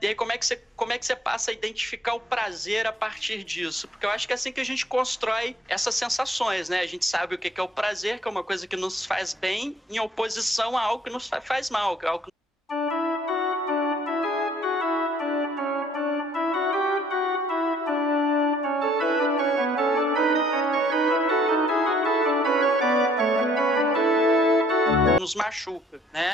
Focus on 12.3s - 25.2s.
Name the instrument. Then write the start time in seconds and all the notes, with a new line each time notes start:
pipe organ
12.70 D4
12.91 E4
13.28 F#4
13.68 D4
14.07 E4
14.23 G#4
14.63 F#4
14.81 E4
15.20 D4
15.58 C#4
15.95 D4
16.35 E4
16.54 F#4
16.73 G4
17.11 F#4
17.49 E4
17.87 D4
18.64 C#4
18.82 A4
19.00 E4 B4
19.19 D4
19.39 C#4 C#5
19.58 B3
19.78 C#4 A4
19.97 D4
20.16 D#4 B4
20.35 D#5
20.52 C#4
20.73 C#5
20.92 D#4 B4
21.11 E4
21.29 F#4 A4
21.48 D#4
21.68 E4 G#4
21.86 F#4
22.05 E4 A4
22.25 D4
22.45 C#4 B4
22.62 C#5
22.81 B3 D5
23.18 A3 C#5
23.39 B3
23.57 C#4 B4
23.76 D4
23.95 E4 A4
24.69 F#4 A4
24.88 D2 D3
25.07 E2 E3 C#5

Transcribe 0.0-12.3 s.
E aí como é que você, como é que você passa a identificar o prazer a partir disso? Porque eu acho que é assim que a gente constrói essas sensações, né? A gente sabe o que que é o prazer, que é uma coisa que nos faz bem, em oposição a algo que nos fa- faz mal, que é algo que